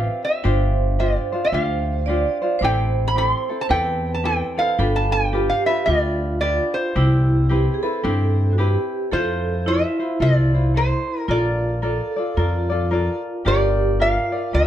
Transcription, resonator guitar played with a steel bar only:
0, 0, Header, 1, 2, 480
1, 0, Start_track
1, 0, Key_signature, 0, "major"
1, 0, Tempo, 542005
1, 391, Time_signature, 4, 2, 24, 8
1, 8078, Key_signature, -1, "major"
1, 12989, End_track
2, 0, Start_track
2, 0, Title_t, "Resonator guitar played with a steel bar"
2, 0, Program_c, 0, 25
2, 0, Note_on_c, 0, 77, 101
2, 214, Note_off_c, 0, 77, 0
2, 218, Note_on_c, 0, 76, 86
2, 883, Note_on_c, 0, 75, 71
2, 896, Note_off_c, 0, 76, 0
2, 1034, Note_off_c, 0, 75, 0
2, 1034, Note_on_c, 0, 74, 71
2, 1277, Note_off_c, 0, 74, 0
2, 1280, Note_on_c, 0, 76, 82
2, 1361, Note_off_c, 0, 76, 0
2, 1365, Note_on_c, 0, 77, 81
2, 2099, Note_off_c, 0, 77, 0
2, 2343, Note_on_c, 0, 79, 105
2, 2724, Note_on_c, 0, 83, 103
2, 2727, Note_off_c, 0, 79, 0
2, 2807, Note_off_c, 0, 83, 0
2, 2817, Note_on_c, 0, 83, 99
2, 2915, Note_off_c, 0, 83, 0
2, 2915, Note_on_c, 0, 84, 99
2, 3196, Note_off_c, 0, 84, 0
2, 3199, Note_on_c, 0, 81, 95
2, 3237, Note_off_c, 0, 81, 0
2, 3282, Note_on_c, 0, 79, 105
2, 3667, Note_off_c, 0, 79, 0
2, 3670, Note_on_c, 0, 81, 88
2, 3761, Note_off_c, 0, 81, 0
2, 3767, Note_on_c, 0, 79, 102
2, 4062, Note_on_c, 0, 77, 96
2, 4066, Note_off_c, 0, 79, 0
2, 4391, Note_on_c, 0, 81, 91
2, 4398, Note_off_c, 0, 77, 0
2, 4525, Note_off_c, 0, 81, 0
2, 4536, Note_on_c, 0, 79, 102
2, 4864, Note_off_c, 0, 79, 0
2, 4867, Note_on_c, 0, 77, 83
2, 5011, Note_off_c, 0, 77, 0
2, 5014, Note_on_c, 0, 76, 87
2, 5184, Note_off_c, 0, 76, 0
2, 5187, Note_on_c, 0, 74, 92
2, 5664, Note_off_c, 0, 74, 0
2, 5675, Note_on_c, 0, 74, 92
2, 5969, Note_on_c, 0, 72, 77
2, 5981, Note_off_c, 0, 74, 0
2, 7560, Note_off_c, 0, 72, 0
2, 8086, Note_on_c, 0, 72, 94
2, 8571, Note_on_c, 0, 76, 90
2, 8576, Note_off_c, 0, 72, 0
2, 9049, Note_off_c, 0, 76, 0
2, 9052, Note_on_c, 0, 74, 95
2, 9492, Note_off_c, 0, 74, 0
2, 9539, Note_on_c, 0, 72, 89
2, 9920, Note_off_c, 0, 72, 0
2, 9920, Note_on_c, 0, 70, 89
2, 10011, Note_off_c, 0, 70, 0
2, 10014, Note_on_c, 0, 74, 89
2, 11704, Note_off_c, 0, 74, 0
2, 11935, Note_on_c, 0, 74, 101
2, 12409, Note_off_c, 0, 74, 0
2, 12412, Note_on_c, 0, 77, 99
2, 12878, Note_off_c, 0, 77, 0
2, 12881, Note_on_c, 0, 76, 108
2, 12989, Note_off_c, 0, 76, 0
2, 12989, End_track
0, 0, End_of_file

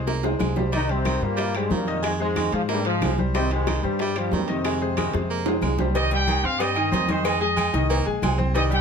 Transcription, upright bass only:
0, 0, Header, 1, 2, 480
1, 0, Start_track
1, 0, Key_signature, -3, "minor"
1, 0, Tempo, 325733
1, 1079, Time_signature, 4, 2, 24, 8
1, 12977, End_track
2, 0, Start_track
2, 0, Title_t, "Upright bass"
2, 0, Program_c, 0, 32
2, 0, Note_on_c, 0, 36, 92
2, 538, Note_off_c, 0, 36, 0
2, 581, Note_on_c, 0, 36, 91
2, 1709, Note_off_c, 0, 36, 0
2, 1783, Note_on_c, 0, 43, 96
2, 2462, Note_off_c, 0, 43, 0
2, 2506, Note_on_c, 0, 41, 99
2, 3633, Note_off_c, 0, 41, 0
2, 3711, Note_on_c, 0, 44, 91
2, 4387, Note_off_c, 0, 44, 0
2, 4435, Note_on_c, 0, 36, 100
2, 5557, Note_off_c, 0, 36, 0
2, 5644, Note_on_c, 0, 43, 97
2, 6314, Note_off_c, 0, 43, 0
2, 6354, Note_on_c, 0, 41, 96
2, 7476, Note_off_c, 0, 41, 0
2, 7568, Note_on_c, 0, 41, 92
2, 8235, Note_off_c, 0, 41, 0
2, 8280, Note_on_c, 0, 36, 94
2, 9397, Note_off_c, 0, 36, 0
2, 9473, Note_on_c, 0, 43, 93
2, 10145, Note_off_c, 0, 43, 0
2, 10192, Note_on_c, 0, 41, 91
2, 11310, Note_off_c, 0, 41, 0
2, 11399, Note_on_c, 0, 36, 109
2, 11843, Note_off_c, 0, 36, 0
2, 11877, Note_on_c, 0, 34, 78
2, 12099, Note_off_c, 0, 34, 0
2, 12120, Note_on_c, 0, 36, 103
2, 12977, Note_off_c, 0, 36, 0
2, 12977, End_track
0, 0, End_of_file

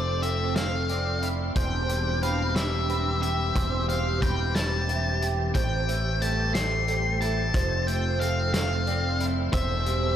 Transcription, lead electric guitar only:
0, 0, Header, 1, 2, 480
1, 0, Start_track
1, 0, Key_signature, 0, "major"
1, 0, Tempo, 664452
1, 1130, Time_signature, 6, 3, 24, 8
1, 7335, End_track
2, 0, Start_track
2, 0, Title_t, "Lead electric guitar"
2, 0, Program_c, 0, 29
2, 0, Note_on_c, 0, 74, 56
2, 150, Note_off_c, 0, 74, 0
2, 162, Note_on_c, 0, 76, 72
2, 388, Note_off_c, 0, 76, 0
2, 403, Note_on_c, 0, 77, 53
2, 918, Note_off_c, 0, 77, 0
2, 1129, Note_on_c, 0, 79, 60
2, 1609, Note_off_c, 0, 79, 0
2, 1612, Note_on_c, 0, 77, 76
2, 1847, Note_off_c, 0, 77, 0
2, 1850, Note_on_c, 0, 76, 58
2, 2320, Note_off_c, 0, 76, 0
2, 2328, Note_on_c, 0, 76, 71
2, 2782, Note_off_c, 0, 76, 0
2, 2809, Note_on_c, 0, 77, 67
2, 3046, Note_off_c, 0, 77, 0
2, 3049, Note_on_c, 0, 79, 78
2, 3285, Note_on_c, 0, 81, 58
2, 3298, Note_off_c, 0, 79, 0
2, 3800, Note_off_c, 0, 81, 0
2, 4006, Note_on_c, 0, 79, 75
2, 4492, Note_on_c, 0, 81, 81
2, 4503, Note_off_c, 0, 79, 0
2, 4725, Note_off_c, 0, 81, 0
2, 4728, Note_on_c, 0, 84, 76
2, 5205, Note_off_c, 0, 84, 0
2, 5207, Note_on_c, 0, 81, 89
2, 5687, Note_on_c, 0, 79, 76
2, 5702, Note_off_c, 0, 81, 0
2, 5911, Note_off_c, 0, 79, 0
2, 5924, Note_on_c, 0, 77, 78
2, 6159, Note_off_c, 0, 77, 0
2, 6168, Note_on_c, 0, 77, 70
2, 6677, Note_off_c, 0, 77, 0
2, 6887, Note_on_c, 0, 76, 80
2, 7335, Note_off_c, 0, 76, 0
2, 7335, End_track
0, 0, End_of_file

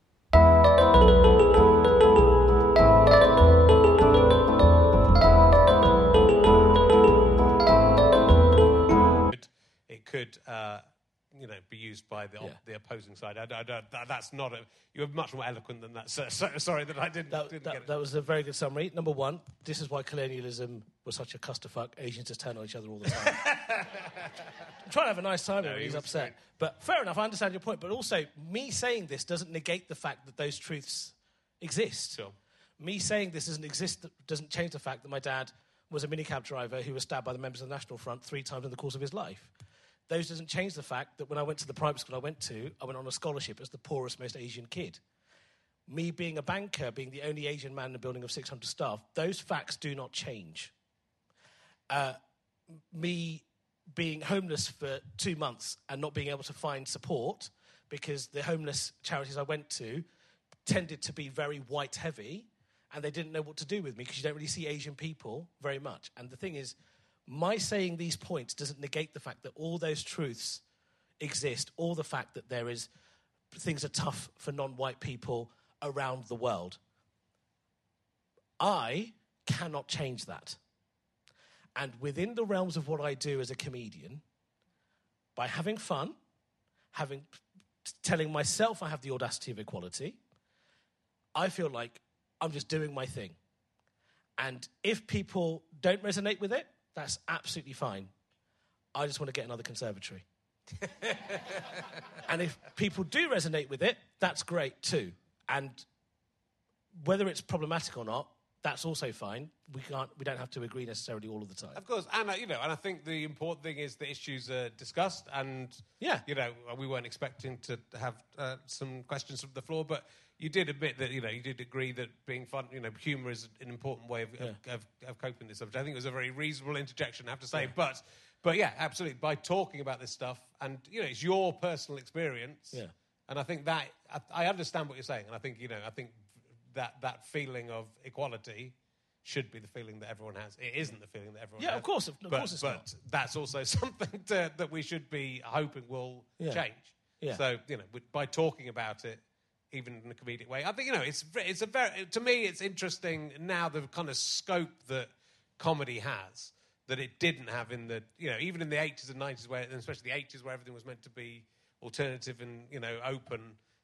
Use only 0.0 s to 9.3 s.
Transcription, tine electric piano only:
0, 0, Header, 1, 2, 480
1, 0, Start_track
1, 0, Tempo, 612245
1, 267, Time_signature, 2, 2, 24, 8
1, 7307, End_track
2, 0, Start_track
2, 0, Title_t, "Tine electric piano"
2, 0, Program_c, 0, 4
2, 262, Note_on_c, 0, 76, 98
2, 505, Note_on_c, 0, 74, 83
2, 511, Note_off_c, 0, 76, 0
2, 612, Note_on_c, 0, 72, 88
2, 629, Note_off_c, 0, 74, 0
2, 738, Note_on_c, 0, 71, 85
2, 743, Note_off_c, 0, 72, 0
2, 793, Note_off_c, 0, 71, 0
2, 796, Note_on_c, 0, 69, 60
2, 848, Note_on_c, 0, 71, 75
2, 854, Note_off_c, 0, 69, 0
2, 972, Note_off_c, 0, 71, 0
2, 973, Note_on_c, 0, 69, 79
2, 1094, Note_on_c, 0, 68, 69
2, 1103, Note_off_c, 0, 69, 0
2, 1210, Note_on_c, 0, 69, 85
2, 1211, Note_off_c, 0, 68, 0
2, 1447, Note_on_c, 0, 71, 84
2, 1465, Note_off_c, 0, 69, 0
2, 1567, Note_off_c, 0, 71, 0
2, 1572, Note_on_c, 0, 69, 92
2, 1694, Note_on_c, 0, 68, 75
2, 1703, Note_off_c, 0, 69, 0
2, 2034, Note_off_c, 0, 68, 0
2, 2165, Note_on_c, 0, 76, 89
2, 2398, Note_off_c, 0, 76, 0
2, 2408, Note_on_c, 0, 74, 90
2, 2441, Note_on_c, 0, 76, 74
2, 2448, Note_off_c, 0, 74, 0
2, 2459, Note_on_c, 0, 74, 91
2, 2478, Note_off_c, 0, 76, 0
2, 2520, Note_on_c, 0, 72, 76
2, 2534, Note_off_c, 0, 74, 0
2, 2643, Note_off_c, 0, 72, 0
2, 2645, Note_on_c, 0, 71, 80
2, 2892, Note_on_c, 0, 69, 85
2, 2903, Note_off_c, 0, 71, 0
2, 3012, Note_on_c, 0, 68, 73
2, 3022, Note_off_c, 0, 69, 0
2, 3126, Note_on_c, 0, 69, 92
2, 3142, Note_off_c, 0, 68, 0
2, 3249, Note_on_c, 0, 71, 75
2, 3259, Note_off_c, 0, 69, 0
2, 3377, Note_on_c, 0, 72, 79
2, 3380, Note_off_c, 0, 71, 0
2, 3603, Note_on_c, 0, 74, 73
2, 3604, Note_off_c, 0, 72, 0
2, 3948, Note_off_c, 0, 74, 0
2, 4041, Note_on_c, 0, 77, 61
2, 4088, Note_on_c, 0, 76, 87
2, 4101, Note_off_c, 0, 77, 0
2, 4332, Note_on_c, 0, 74, 86
2, 4344, Note_off_c, 0, 76, 0
2, 4449, Note_on_c, 0, 72, 81
2, 4462, Note_off_c, 0, 74, 0
2, 4568, Note_on_c, 0, 71, 78
2, 4581, Note_off_c, 0, 72, 0
2, 4818, Note_on_c, 0, 69, 80
2, 4824, Note_off_c, 0, 71, 0
2, 4930, Note_on_c, 0, 68, 71
2, 4933, Note_off_c, 0, 69, 0
2, 5050, Note_on_c, 0, 69, 88
2, 5061, Note_off_c, 0, 68, 0
2, 5280, Note_off_c, 0, 69, 0
2, 5297, Note_on_c, 0, 71, 79
2, 5407, Note_on_c, 0, 69, 88
2, 5425, Note_off_c, 0, 71, 0
2, 5521, Note_on_c, 0, 68, 66
2, 5540, Note_off_c, 0, 69, 0
2, 5867, Note_off_c, 0, 68, 0
2, 5958, Note_on_c, 0, 77, 61
2, 6012, Note_on_c, 0, 76, 79
2, 6019, Note_off_c, 0, 77, 0
2, 6241, Note_off_c, 0, 76, 0
2, 6255, Note_on_c, 0, 74, 76
2, 6371, Note_on_c, 0, 72, 85
2, 6384, Note_off_c, 0, 74, 0
2, 6497, Note_on_c, 0, 71, 70
2, 6502, Note_off_c, 0, 72, 0
2, 6675, Note_off_c, 0, 71, 0
2, 6684, Note_on_c, 0, 71, 50
2, 6724, Note_on_c, 0, 69, 76
2, 6742, Note_off_c, 0, 71, 0
2, 6972, Note_on_c, 0, 64, 61
2, 6983, Note_off_c, 0, 69, 0
2, 7307, Note_off_c, 0, 64, 0
2, 7307, End_track
0, 0, End_of_file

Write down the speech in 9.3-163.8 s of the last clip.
could it could. Uh, you know, be used by the Yeah. the opposing side. I, I, don't- that's not a. You're much more eloquent than that. So, so, sorry that I didn't, That, didn't that, that was a very good summary. Number one, this is why colonialism was such a clusterfuck. Asians just turn on each other all the time. I'm trying to have a nice time No, he He's upset. great. But fair enough, I understand your point. But also, me saying this doesn't negate the fact that those truths exist. Sure. Me saying this doesn't exist doesn't change the fact that my dad was a minicab driver who was stabbed by the members of the National Front three times in the course of his life. Those doesn't change the fact that when I went to the private school I went to, I went on a scholarship as the poorest, most Asian kid. Me being a banker, being the only Asian man in a building of 600 staff, those facts do not change. Uh, me being homeless for two months and not being able to find support because the homeless charities I went to tended to be very white heavy and they didn't know what to do with me because you don't really see Asian people very much. And the thing is, my saying these points doesn't negate the fact that all those truths exist, or the fact that there is things are tough for non-white people around the world. I cannot change that. And within the realms of what I do as a comedian, by having fun, having telling myself I have the audacity of equality, I feel like I'm just doing my thing. And if people don't resonate with it, that's absolutely fine. I just want to get another conservatory. and if people do resonate with it, that's great too. And whether it's problematic or not, that's also fine. We can't. We don't have to agree necessarily all of the time. Of course, and uh, you know, and I think the important thing is the issues are discussed, and Yeah. you know, we weren't expecting to have uh, some questions from the floor, but you did admit that you know you did agree that being fun, you know, humour is an important way of, of, of, of coping with this subject. I think it was a very reasonable interjection, I have to say, but but yeah, absolutely. By talking about this stuff, and you know, it's your personal experience, Yeah. and I think that I, I understand what you're saying, and I think you know, I think that that feeling of equality should be the feeling that everyone has. It isn't the feeling that everyone Yeah, has. Yeah, of course, of- of but, course it's but not. that's also something to, that we should be hoping will Yeah. change. Yeah. So you know, by talking about it, even in a comedic way, I think you know it's it's a very to me it's interesting now the kind of scope that comedy has that it didn't have in the you know even in the eighties and nineties where and especially the eighties where everything was meant to be alternative and you know open.